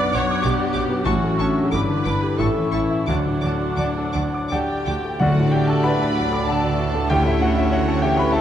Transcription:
Already playing: B1 F#2 F#3 B3 D4 F#4 D5 F#5 D6
0.00 B4
0.13 B1 B2 C#5 D5 F#5 D6
0.31 D6
0.44 B1 B2 G4 D5 F#5 D6
0.59 D5
0.73 B1 B2 F#4 D5 F#5 D6
0.90 B3
1.04 A1 A2 F#3 C#4 F#4 F#5 A5 C#6
1.24 A3
1.38 A1 A2 C#4 D4 E5 A5 C#6
1.58 F#4
1.72 G1 G2 D3 D4 E4 B4 D5 B5 D6
1.90 D3
2.04 G1 G2 D4 B5 D6
2.23 G4
2.38 A1 A2 E3 C#4 A4 E5 A5 C#6
2.58 E3
2.72 A1 A2 A3 E4 E5 A5 C#6
2.91 E4
3.06 D2 D3 F#3 D4 F#4 F#5 A5 D6
3.27 A2
3.41 D2 D3 A3 F#5 A5 D6
3.61 F#4
3.77 D2 D3 D5 F#5 A5 D6
3.98 A4
4.13 D2 D3 F#5 A5 D6
4.34 D6
4.49 D2 D3 G4 D5 F#5 G5 A5 D6
4.53 G4
4.70 D5
4.86 D2 D3 F#4 F#5 A5 D6
5.05 A3
5.19 D2 A2 D3 F#3 A3 D4 F#4 D5 F#5
5.36 A2 A3
5.51 D4 G4 G5
5.56 A3
5.67 F#4 A4 A5
5.83 D4 B4 D5 F#5 B5
5.99 A3 A4
6.16 F#3 F#5
6.31 A3 D6
6.47 D4 A4 F#5 A5
6.63 F#4 D5
6.78 D4 F#4
6.93 A3
7.09 D2 E3 C#4 E4 G4 C#5 G5
7.24 A2 A3 E4 E5
7.40 A3 C#4 F#4 F#5
7.55 E4 E5
7.59 E4
7.70 C#4 F#4 C#5 F#5
7.74 F#4
7.87 A3 A4
8.01 E3 G4 E5 G5
8.17 A3 B4 B5 C#6
8.32 C#4 A4 E5 A5

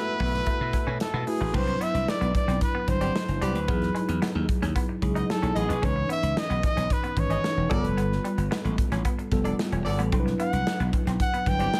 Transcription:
Already playing: A3 B3 E4 F#4 A4 B4 E5
0.20 B1 B3, kick, open hi-hat
0.34 snare
0.46 A3, kick, closed hi-hat
0.61 B2
0.73 muted clean electric guitar stroke, kick, snare, closed hi-hat
0.87 B2 C#4
1.00 A4, snare, closed hi-hat
1.14 B2 B3
1.27 A3 E4 F#4 G#4 B4, muted clean electric guitar stroke, open hi-hat
1.41 A1 A3
1.54 C2 F#3 C4 D4 E4 B4 C5, kick, crash
1.67 muted clean electric guitar stroke, closed hi-hat
1.81 B3 E5, closed hi-hat
1.94 C2, closed hi-hat
2.08 D5, snare
2.21 B1 B3, closed hi-hat
2.35 D5, muted clean electric guitar stroke, kick, closed hi-hat
2.48 B1 C4, snare, closed hi-hat
2.61 B4, kick, closed hi-hat
2.75 B3
2.88 G1 F#3 D4 E4 C5, muted clean electric guitar stroke, kick, snare, closed hi-hat
3.01 B3 C4 G4 D5, closed hi-hat
3.16 snare
3.28 F#1, closed hi-hat
3.41 C2 B3 C4 G4 B4 D5, closed hi-hat
3.55 D2, closed hi-hat
3.67 E2 F#3 B3 D#4 E4 G#4, kick, closed hi-hat
3.82 snare, closed hi-hat
3.95 G#3, closed hi-hat
4.09 E2, muted clean electric guitar stroke, closed hi-hat
4.22 B3, snare
4.35 D#2, muted clean electric guitar stroke
4.49 kick, closed hi-hat
4.62 D#2 C#4, snare, closed hi-hat
4.76 B3, kick, closed hi-hat
4.89 muted clean electric guitar stroke
5.01 C#2 F#3 D#4 E4 G#4, kick, closed hi-hat
5.15 B3 D#4 G#4 D#5, closed hi-hat
5.30 A4, snare
5.43 B1 C#4, closed hi-hat
5.55 A1 B3 G#4 D#5, muted clean electric guitar stroke, closed hi-hat
5.69 B1 B3, closed hi-hat
5.82 C#2 E3 C#4 D#4 B4 C#5, kick, closed hi-hat
5.96 muted clean electric guitar stroke
6.09 B3 E5, closed hi-hat
6.23 C#2, closed hi-hat
6.37 D#5, snare
6.50 B1 B3, closed hi-hat
6.63 D#5, muted clean electric guitar stroke, kick, closed hi-hat
6.77 B1 C#4, snare, closed hi-hat
6.90 B4, kick, closed hi-hat
7.04 B3, closed hi-hat
7.17 G#1 E3 C#4 D#4 B4 C#5, muted clean electric guitar stroke, kick, closed hi-hat
7.30 B3 C#4 G#4 D#5, closed hi-hat
7.44 snare
7.57 E1
7.70 G1 G3 B3 C#4 F4 G#4 A4 B4 D5, kick, closed hi-hat
7.78 A4
7.84 F1, closed hi-hat
7.97 G1 B3, closed hi-hat
8.12 snare
8.24 G3, closed hi-hat
8.37 G1, muted clean electric guitar stroke, closed hi-hat
8.51 B3, snare
8.65 A1, muted clean electric guitar stroke, closed hi-hat
8.78 kick, closed hi-hat
8.92 A1 C#4, snare, closed hi-hat
9.05 B3, kick, closed hi-hat
9.19 muted clean electric guitar stroke, closed hi-hat
9.31 F1 G3 B3 F4 A4, kick, snare, closed hi-hat
9.44 B3 D4 A4 D5, closed hi-hat
9.59 snare
9.72 E1 C#4, closed hi-hat
9.85 G1 B3 A4 D5, muted clean electric guitar stroke, open hi-hat
9.99 A1 B3, closed hi-hat
10.12 C2 F#3 C4 D4 E4 A4, kick, closed hi-hat
10.20 B4
10.26 muted clean electric guitar stroke, snare
10.40 B3 F#5, closed hi-hat
10.53 C2, closed hi-hat
10.67 snare
10.80 B1 B3, closed hi-hat
10.93 muted clean electric guitar stroke, kick, closed hi-hat
11.07 B1 C4, snare, closed hi-hat
11.20 F#5, kick, closed hi-hat
11.34 B3, closed hi-hat
11.46 G1 F#3 D4 E4 B4 G5, muted clean electric guitar stroke, kick, snare, closed hi-hat
11.59 B3 C4 G4 D5, closed hi-hat
11.74 snare

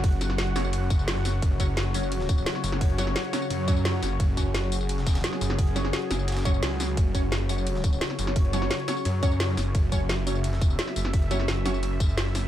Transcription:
Already playing: F#1 C#3 F#3 F#4 F#5
0.04 kick, closed hi-hat, open hi-hat
0.12 ride
0.21 snare, closed hi-hat, ride, tambourine
0.30 snare
0.38 F#1, snare, closed hi-hat, ride
0.47 ride
0.56 F#3 C#4 C#5, snare, open hi-hat, ride, tambourine
0.64 tambourine
0.73 closed hi-hat, ride
0.90 kick, closed hi-hat, ride, tambourine
0.99 tambourine
1.08 snare, closed hi-hat, ride
1.16 snare
1.25 F#1, snare, open hi-hat, ride, tambourine
1.42 F#1 C#5, kick, closed hi-hat, ride
1.60 F#1 F#3 C#4 C#5, kick, closed hi-hat, ride, tambourine
1.77 snare, closed hi-hat, ride
1.94 F#3 C#4 C#5, open hi-hat, ride, tambourine
2.03 tambourine
2.12 closed hi-hat, ride
2.20 snare
2.29 kick, closed hi-hat, ride, tambourine
2.38 tambourine
2.46 snare, closed hi-hat, ride
2.55 snare
2.64 F#1, open hi-hat, ride, tambourine
2.72 snare
2.81 kick, closed hi-hat, open hi-hat
2.90 ride
2.98 F#3 C#4 C#5, snare, closed hi-hat, ride, tambourine
3.07 snare
3.16 snare, closed hi-hat, ride
3.24 ride
3.33 F#3 C#4 C#5, snare, open hi-hat, ride, tambourine
3.42 tambourine
3.50 F#2, closed hi-hat, ride
3.68 F#3 C#4 C#5, kick, closed hi-hat, ride, tambourine
3.76 tambourine
3.85 snare, closed hi-hat, ride
3.94 snare
4.03 F#1, snare, open hi-hat, ride, tambourine
4.20 F#1 G#4, kick, closed hi-hat, ride
4.37 F#1 F#3 C#4 C#5, kick, closed hi-hat, ride, tambourine
4.54 snare, closed hi-hat, ride
4.72 open hi-hat, ride, tambourine
4.81 tambourine
4.89 closed hi-hat, ride
4.97 F1, snare
5.07 kick, snare, closed hi-hat, ride, tambourine
5.15 snare, ride, tambourine
5.24 snare, closed hi-hat, ride
5.33 snare
5.41 F#1, open hi-hat, ride, tambourine
5.50 snare
5.59 kick, closed hi-hat, open hi-hat
5.67 ride
5.76 F#3 C#4 C#5, snare, closed hi-hat, ride, tambourine
5.85 snare
5.93 snare, closed hi-hat, ride
6.02 ride
6.11 F#1, snare, open hi-hat, ride, tambourine
6.19 tambourine
6.28 snare, closed hi-hat, ride
6.32 snare, ride
6.37 snare, ride
6.45 F#3 C#4 C#5, kick, closed hi-hat, tambourine
6.54 tambourine
6.63 C#2, snare, closed hi-hat, ride
6.71 snare
6.80 snare, open hi-hat, ride, tambourine
6.97 F#1 C#5, kick, closed hi-hat, ride
7.15 F#1 F#3 C#4 C#5, kick, closed hi-hat, ride, tambourine
7.32 snare, closed hi-hat, ride
7.49 F#3 C#4 C#5, open hi-hat, ride, tambourine
7.58 tambourine
7.67 closed hi-hat, ride
7.75 snare
7.84 kick, closed hi-hat, ride, tambourine
7.93 tambourine
8.01 snare, closed hi-hat, ride
8.10 snare
8.19 F#1, open hi-hat, ride, tambourine
8.27 snare
8.36 kick, closed hi-hat, open hi-hat
8.45 ride
8.53 F#3 C#4 C#5, snare, closed hi-hat, ride, tambourine
8.62 snare
8.71 snare, closed hi-hat, ride
8.79 ride
8.88 F#3 C#4 C#5, snare, open hi-hat, ride, tambourine
8.97 tambourine
9.05 F#2, closed hi-hat, ride
9.23 F#3 C#4 C#5, kick, closed hi-hat, ride, tambourine
9.31 tambourine
9.40 snare, closed hi-hat, ride
9.49 snare
9.57 F#1, snare, open hi-hat, ride, tambourine
9.75 F#1 E5, kick, closed hi-hat, ride
9.92 F#1 F#3 C#4 C#5, kick, closed hi-hat, ride, tambourine
10.09 snare, closed hi-hat, ride
10.27 F#3 C#4 C#5, open hi-hat, ride, tambourine
10.35 tambourine
10.44 closed hi-hat, ride
10.52 F1, snare
10.61 kick, closed hi-hat, ride, tambourine
10.70 tambourine
10.79 snare, closed hi-hat, ride
10.88 snare
10.96 F#1, open hi-hat, ride, tambourine
11.05 snare
11.13 kick, closed hi-hat, open hi-hat
11.22 ride
11.31 F#3 C#4 C#5, snare, closed hi-hat, ride, tambourine
11.40 snare
11.48 F#1, snare, closed hi-hat, ride
11.57 ride
11.65 F#3 C#4 C#5, snare, open hi-hat, ride, tambourine
11.74 tambourine
11.83 closed hi-hat, ride
12.00 kick, closed hi-hat, ride, tambourine
12.09 tambourine
12.18 snare, closed hi-hat, ride
12.26 snare
12.35 F#1, snare, open hi-hat, ride, tambourine

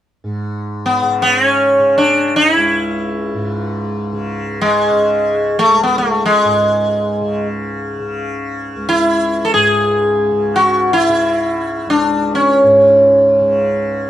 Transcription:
0.24 G#2
0.86 B3
1.02 C#3
1.22 B3
1.45 C#4
1.79 C#3
1.98 D4
2.36 D#4
2.55 C#2 E4
3.34 G#2
4.13 C#3
4.61 G#3
4.90 C#3
5.59 A3
5.67 C#2
5.83 B3
5.98 A3
6.26 G#3
6.44 G#2
7.21 C#3
7.99 C#3
8.76 C#2
8.89 E4
9.45 A4
9.54 G#2 G#4
10.31 C#3
10.56 F#4
10.93 E4
11.09 C#3
11.87 C#2 D4
12.35 C#4
12.63 G#2
13.41 C#3

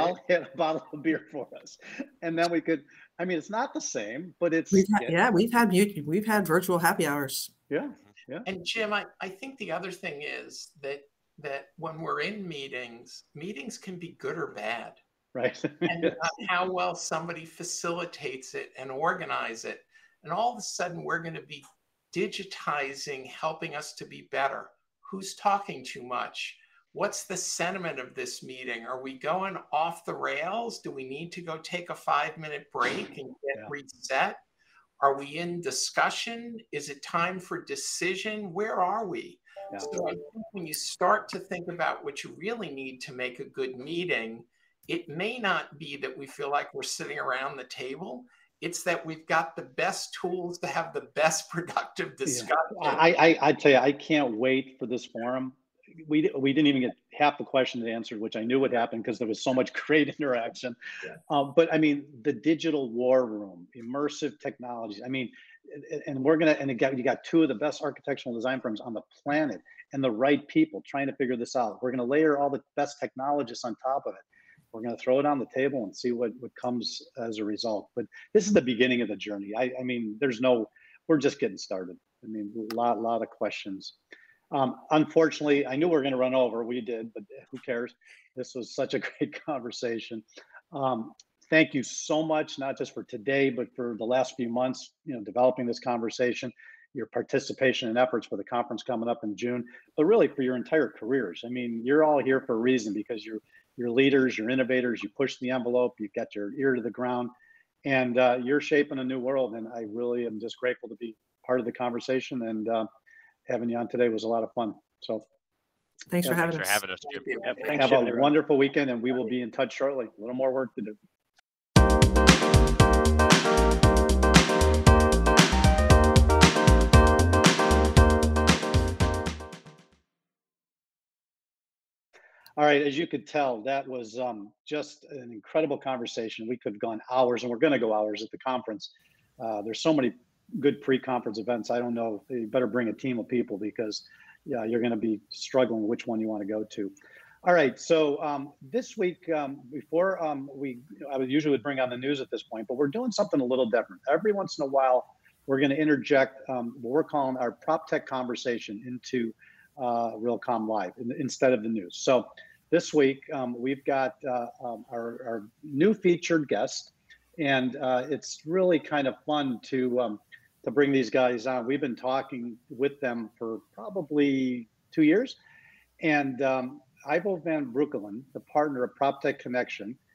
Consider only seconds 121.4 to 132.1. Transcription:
121.76 C2 A#3 D#4 G4 C5, kick, closed hi-hat
121.90 closed hi-hat
122.02 C2, kick, closed hi-hat
122.16 A#3 D#4 G4 C5, closed hi-hat
122.28 snare, clap, closed hi-hat
122.41 A#3 D#4 G4 C5, closed hi-hat
122.54 G1, kick, closed hi-hat
122.67 closed hi-hat
122.79 C2 A#3 D#4 G4 C5, kick, closed hi-hat
122.93 closed hi-hat
123.05 D#2, closed hi-hat
123.19 A#3 D#4 G4 C5, closed hi-hat
123.31 snare, clap, closed hi-hat
123.45 A#3 D#4 G4 A#4, closed hi-hat
123.57 A#1, closed hi-hat
123.71 closed hi-hat
123.83 C2 A#3 D#4 G4 C5, kick, closed hi-hat
123.97 closed hi-hat
124.09 C2, closed hi-hat
124.23 A#3 D#4 G4 C5, closed hi-hat
124.35 snare, clap, closed hi-hat
124.49 A#3 D#4 G4 C5, closed hi-hat
124.61 D#2, closed hi-hat
124.74 closed hi-hat
124.86 D#2 A#3 D#4 G4 C5, kick, closed hi-hat
125.00 closed hi-hat
125.12 A#1, closed hi-hat
125.26 A#3 D#4 G4 C5, closed hi-hat
125.38 snare, clap, closed hi-hat
125.52 C2 G5 A#5, closed hi-hat
125.64 C2 D#5 G5, kick, closed hi-hat
125.78 D2 C5 D#5, closed hi-hat
125.90 D#2 A#3 D#4 G4 C5, kick, closed hi-hat
126.04 closed hi-hat
126.16 D#2, kick, closed hi-hat
126.29 A#3 D#4 G4 A#4, closed hi-hat
126.42 snare, clap, closed hi-hat
126.55 A#3 D#4 G4 C5, closed hi-hat
126.67 A#1, kick, closed hi-hat
126.81 closed hi-hat
126.93 D#2 A#3 D#4 G4 C5, kick, closed hi-hat
127.07 closed hi-hat
127.19 F2, closed hi-hat
127.32 A#3 D#4 G4 C5, closed hi-hat
127.45 snare, clap, closed hi-hat
127.59 A#3 D#4 G4 C5, closed hi-hat
127.71 D2, closed hi-hat
127.85 closed hi-hat
127.97 D#2 A#3 D#4 G4 C5, kick, closed hi-hat
128.10 closed hi-hat
128.23 D#2, closed hi-hat
128.36 A#3 D#4 G4 C5, closed hi-hat
128.48 snare, clap, closed hi-hat
128.62 A#3 D#4 G4 C5, closed hi-hat
128.74 F2, kick, open hi-hat
128.88 closed hi-hat
129.00 F2 A#3 D#4 G4 C5, kick, snare, closed hi-hat
129.14 closed hi-hat
129.26 D#2, snare, closed hi-hat
129.40 A#3 D#4 G4 C5, closed hi-hat
129.53 snare, closed hi-hat
129.65 D#3 A#3 D#4 G4 C5, snare, closed hi-hat
129.78 snare, closed hi-hat
129.92 D2, snare, closed hi-hat

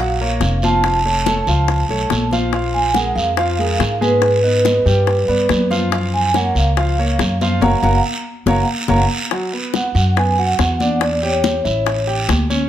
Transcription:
Already playing: A#1 F5
0.00 F#3 F#4 F#5, high conga
0.21 A#3 A#4 C#5, high conga
0.40 F1, high bongo, low bongo, high conga, short guiro
0.62 F3 F4 F5 A5, high conga, short guiro
0.84 high bongo, high conga, long guiro
1.05 A3 A4 C#5, high conga
1.26 A3 A4 C#5, high bongo, high conga, short guiro
1.47 C#2 F3 F4 F5, high bongo, short guiro
1.68 high bongo, high conga, long guiro
1.89 B1 A3 A4 C#5, high bongo, high conga
2.10 A#1, high bongo, low bongo, high conga, short guiro
2.31 F3 F4 F5, high bongo, high conga, short guiro
2.53 F3 F4 F5, high bongo, high conga, long guiro
2.74 G#5, high conga
2.94 G#3 G#4 A#4 F#5, high bongo, high conga, short guiro
3.15 F2 F5, short guiro
3.37 F3 F4 F5, high bongo, high conga, long guiro
3.59 G#3 G#4 A#4, high conga
3.80 G#2, high bongo, low bongo, high conga, short guiro
4.01 G#3 G#4 B4 G#5, high conga, short guiro
4.22 high bongo, high conga, long guiro
4.43 B3 B4 D#5, high conga
4.65 B3 B4 D#5, high bongo, high conga, short guiro
4.86 G2 G3 G4 G5, high bongo, short guiro
5.07 high bongo, high conga, long guiro
5.28 G2 B3 B4 D5, high bongo, high conga
5.49 F#2, high bongo, low bongo, high conga, short guiro
5.70 F3 F4 F5, high bongo, high conga, short guiro
5.92 F3 F4 F5, high bongo, high conga, long guiro
6.14 G#5, high conga
6.34 A#3 A#4 C#5 F#5, high bongo, high conga, short guiro
6.55 C#2 F5, short guiro
6.77 F3 F4 F5, high bongo, high conga, long guiro
6.98 A#3 A#4 C#5, high conga
7.19 F#2, high bongo, low bongo, high conga, short guiro
7.41 F3 F4 F5, high conga, short guiro
7.61 F#1 F#4 A#4 C#5 F5 F#5 A#5, low bongo, high conga, long guiro
7.82 F#1 F#4 A#4 C#5 F5 F#5 A#5, low bongo, high conga, long guiro
8.46 F#1 F#4 A#4 C#5 F5 F#5 A#5, low bongo, high conga, long guiro
8.88 F#1 F#4 A#4 C#5 F5 F#5 A#5, low bongo, high conga, long guiro
9.31 F#3 F#4, high bongo, high conga, long guiro
9.53 B3 B4, high conga
9.74 F#5, high bongo, high conga, short guiro
9.95 F#2 F#4 F#5, short guiro
10.17 B3 B4 G#5, high bongo, high conga, long guiro
10.38 F#4 F#5, high conga
10.59 E2, high bongo, low bongo, high conga, short guiro
10.80 D4 D5, high conga, short guiro
11.01 D5, high bongo, long guiro
11.22 G4 C#5 G5, high conga
11.44 high bongo, high conga, short guiro
11.65 A1 E4 E5, high bongo, short guiro
11.86 high bongo, high conga, long guiro
12.07 G4 G5, high bongo, high conga
12.29 D2, high bongo, low bongo, high conga, short guiro
12.50 C#4 C#5, high bongo, high conga, short guiro

